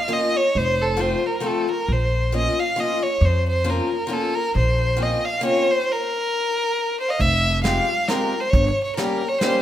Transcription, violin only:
0.00 0.15 F5 medium
0.13 0.38 D#5 medium
0.36 0.59 C#5 medium
0.57 0.83 C5 medium
0.82 1.02 A4 medium
1.00 1.28 C5 medium
1.26 1.48 A#4 medium
1.47 1.69 A4 medium
1.71 1.94 A#4 medium
1.92 2.35 C5 medium
2.37 2.61 D#5 medium
2.60 2.81 F5 medium
2.80 3.04 D#5 medium
3.03 3.26 C#5 medium
3.25 3.46 C5 medium
3.49 3.71 C5 medium
3.70 4.15 A#4 medium
4.13 4.36 A4 medium
4.35 4.55 A#4 medium
4.57 5.04 C5 medium
5.03 5.27 D#5 medium
5.25 5.45 F5 medium
5.46 5.73 C#5 medium
5.71 5.93 C5 medium
5.92 7.00 A#4 medium
7.00 7.10 C5 medium
7.08 7.22 D#5 medium
7.08 7.12 F5 soft
7.21 7.63 E5 medium
7.64 8.10 F5 medium
8.08 8.42 A#4 medium
8.40 8.52 C5 medium
8.50 8.83 C#5 medium
8.84 8.95 C#5 medium
8.97 9.30 A#4 medium
9.29 9.40 C#5 medium
9.39 9.61 C5 medium

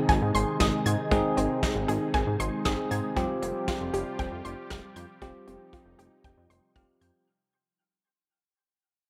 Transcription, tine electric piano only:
0.00 1.07 C4 medium
0.00 1.07 D#4 medium
0.00 1.07 G#4 medium
1.11 2.62 C4 medium
1.11 2.62 D#4 medium
1.11 2.62 G#4 medium
2.65 3.15 C4 medium
2.65 3.17 D#4 soft
2.65 3.17 G#4 medium
3.16 5.18 C4 medium
3.16 5.18 F4 medium
3.16 5.18 G4 medium
5.22 6.73 C4 medium
5.22 6.73 F4 medium
5.22 6.73 G4 medium
6.76 7.27 C4 medium
6.76 7.27 F4 soft
6.76 7.27 G4 medium

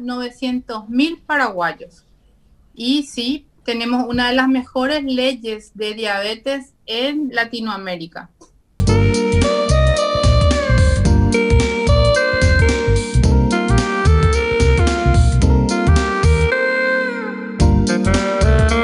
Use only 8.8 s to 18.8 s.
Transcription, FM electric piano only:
8.86 11.01 G3 medium
8.86 11.01 A#3 medium
8.86 11.02 D4 medium
8.86 11.02 F4 medium
8.86 11.02 A#4 medium
11.04 13.19 G3 medium
11.04 13.19 A#3 medium
11.04 13.20 D4 medium
11.04 13.20 F4 medium
11.04 13.20 A#4 medium
13.23 15.37 G3 medium
13.23 15.38 A#3 medium
13.23 15.38 C4 medium
13.23 15.38 D#4 medium
13.23 13.33 A4 medium
13.32 15.42 A#4 medium
15.41 17.56 G3 medium
15.41 17.56 A#3 medium
15.41 17.56 C4 medium
15.41 17.56 D#4 medium
15.41 15.51 A4 medium
15.50 17.60 A#4 medium
17.59 18.83 G3 medium
17.59 18.83 A#3 medium
17.59 18.83 D4 medium
17.59 18.83 F4 medium
17.59 18.83 A#4 medium

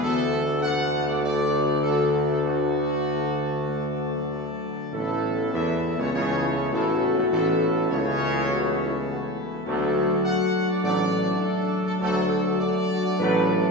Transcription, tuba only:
0.02 4.57 D2 loud
4.93 5.50 A1 loud
5.54 5.95 E2 loud
5.99 6.12 C#2 loud
6.14 6.69 C#2 loud
6.72 7.14 A1 loud
7.17 7.24 A1 loud
7.32 7.87 A1 loud
7.91 9.34 C#2 loud
9.67 10.15 D2 loud
10.83 11.32 A1 loud
12.01 12.51 D2 loud
13.20 13.68 A1 loud

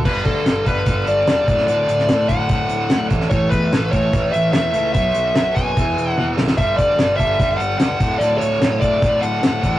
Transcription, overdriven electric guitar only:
0.04 0.44 G2 medium
0.04 0.44 D3 medium
0.04 0.45 G3 loud
0.45 0.64 G2 medium
0.45 0.65 D3 medium
0.45 0.65 G3 medium
0.65 0.84 G2 medium
0.65 0.85 D3 medium
0.65 0.86 G3 medium
0.86 1.26 G2 medium
0.86 1.27 D3 medium
0.86 1.27 G3 medium
1.27 1.46 G2 medium
1.27 1.47 D3 medium
1.27 1.47 G3 medium
1.47 1.66 D2 medium
1.47 1.67 A2 medium
1.47 1.67 D3 medium
1.67 2.08 D2 medium
1.67 2.09 A2 medium
1.67 2.09 D3 medium
2.09 2.28 D2 medium
2.09 2.29 A2 medium
2.09 2.30 D3 medium
2.29 2.49 D2 medium
2.29 2.49 A2 medium
2.29 2.50 D3 medium
2.50 2.89 D2 medium
2.50 2.90 A2 medium
2.50 2.91 D3 medium
2.91 3.10 D2 medium
2.91 3.11 A2 medium
2.91 3.11 D3 medium
3.11 3.30 D2 medium
3.11 3.30 A2 medium
3.11 3.31 D3 medium
3.31 3.70 A2 medium
3.31 3.71 E3 medium
3.31 3.72 A3 loud
3.72 3.91 A2 medium
3.72 3.92 E3 medium
3.72 3.92 A3 medium
3.92 4.12 A2 medium
3.92 4.12 E3 medium
3.92 4.13 A3 medium
4.13 4.52 A2 medium
4.13 4.52 E3 medium
4.13 4.53 A3 medium
4.53 4.73 A2 medium
4.53 4.73 E3 medium
4.53 4.74 A3 medium
4.74 4.93 A2 medium
4.74 4.93 E3 medium
4.74 4.94 A3 medium
4.94 5.34 B2 medium
4.94 5.35 F#3 medium
4.94 5.36 B3 loud
5.35 5.54 B2 medium
5.35 5.55 F#3 medium
5.35 5.55 B3 medium
5.55 5.75 B2 medium
5.55 5.75 F#3 medium
5.55 5.75 B3 medium
5.76 6.16 E2 medium
5.76 6.16 B2 medium
5.76 6.17 E3 loud
6.17 6.36 E2 medium
6.17 6.36 B2 medium
6.17 6.37 E3 medium
6.37 6.56 E2 medium
6.37 6.56 B2 medium
6.37 6.57 E3 medium
6.57 6.97 G2 medium
6.57 6.98 D3 medium
6.57 6.98 G3 medium
6.98 7.17 G2 medium
6.98 7.18 D3 medium
6.98 7.19 G3 medium
7.19 7.37 G2 medium
7.19 7.38 D3 medium
7.19 7.39 G3 medium
7.38 7.78 G2 medium
7.38 7.79 D3 medium
7.38 7.79 G3 loud
7.79 7.99 G2 medium
7.79 7.99 D3 medium
7.79 7.99 G3 medium
8.00 8.18 D2 medium
8.00 8.19 A2 medium
8.00 8.20 D3 medium
8.19 8.59 D2 medium
8.19 8.60 A2 medium
8.19 8.60 D3 loud
8.60 8.80 D2 medium
8.60 8.80 A2 medium
8.60 8.81 D3 medium
8.81 9.00 D2 medium
8.81 9.01 A2 medium
8.81 9.02 D3 medium
9.01 9.42 D2 medium
9.01 9.43 A2 medium
9.01 9.43 D3 medium
9.43 9.62 D2 medium
9.43 9.62 A2 medium
9.43 9.63 D3 medium
9.63 9.79 D2 medium
9.63 9.79 A2 medium
9.63 9.79 D3 medium

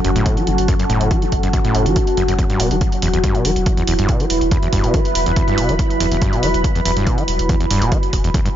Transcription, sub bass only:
0.05 0.15 F#1 loud
0.16 0.26 F#1 medium
0.47 0.58 F#1 loud
0.58 0.68 F#1 medium
0.90 1.00 F#1 medium
1.01 1.11 F#1 medium
1.32 1.43 F#1 loud
1.43 1.53 F#1 medium
1.75 1.85 F#1 loud
1.86 1.96 F#1 medium
2.17 2.28 F#1 loud
2.29 2.38 F#1 medium
2.60 2.71 E1 medium
2.71 2.81 E1 medium
3.03 3.13 E1 loud
3.14 3.24 E1 medium
3.45 3.56 E1 loud
3.56 3.66 E1 medium
3.88 3.98 E1 loud
3.99 4.09 E1 medium
4.30 4.41 E1 medium
4.41 4.51 E1 medium
4.73 4.83 E1 loud
4.84 4.94 E1 medium
5.15 5.26 E1 loud
5.27 5.36 E1 medium
5.58 5.68 E1 loud
5.69 5.79 E1 medium
6.00 6.11 E1 loud
6.12 6.22 E1 medium
6.43 6.54 E1 loud
6.54 6.64 E1 medium
6.86 6.96 E1 loud
6.97 7.07 E1 medium
7.28 7.39 E1 loud
7.39 7.49 E1 medium
7.71 7.81 E1 loud
7.82 7.92 E1 medium
8.13 8.24 E1 loud
8.24 8.34 E1 medium

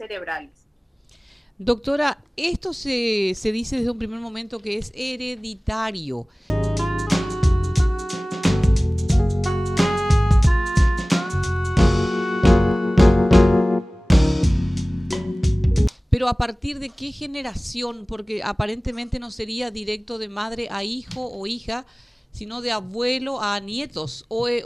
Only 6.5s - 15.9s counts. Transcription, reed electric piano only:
6.50 8.39 F#3 medium
6.50 8.40 C#4 medium
6.50 8.40 D#4 medium
6.50 8.45 G4 medium
6.50 8.44 G#4 medium
8.44 9.10 G3 medium
8.44 9.11 B3 medium
8.44 9.11 F#4 medium
8.44 9.11 A4 medium
9.10 11.73 F#3 medium
9.10 11.73 A#3 medium
9.10 9.20 F#4 medium
9.10 11.74 F5 medium
9.19 11.77 G#4 medium
11.77 12.01 F#3 loud
11.77 12.02 A#3 medium
11.77 12.02 F4 medium
11.77 12.03 G#4 loud
12.44 12.68 F#3 loud
12.44 12.68 A#3 loud
12.44 12.69 F4 medium
12.44 12.69 G#4 loud
12.98 13.19 F#3 medium
12.98 13.19 A#3 loud
12.98 13.20 F4 medium
12.98 13.21 G#4 loud
13.31 13.52 F#3 loud
13.31 13.53 A#3 loud
13.31 13.53 F4 medium
13.31 13.54 G#4 medium
14.11 14.35 F3 medium
14.11 14.35 C#4 medium
14.11 14.35 D#4 medium
14.11 14.35 A#4 loud
14.44 14.91 F3 soft
14.44 14.91 G#3 soft
14.44 14.92 A#3 soft
14.44 14.92 C4 medium
15.10 15.69 F#3 medium
15.10 15.68 F#4 medium
15.71 15.77 A#4 medium
15.77 15.88 D#3 soft
15.77 15.88 G#3 medium
15.77 15.88 A#3 soft
15.77 15.88 C#4 soft
15.77 15.88 G#4 medium

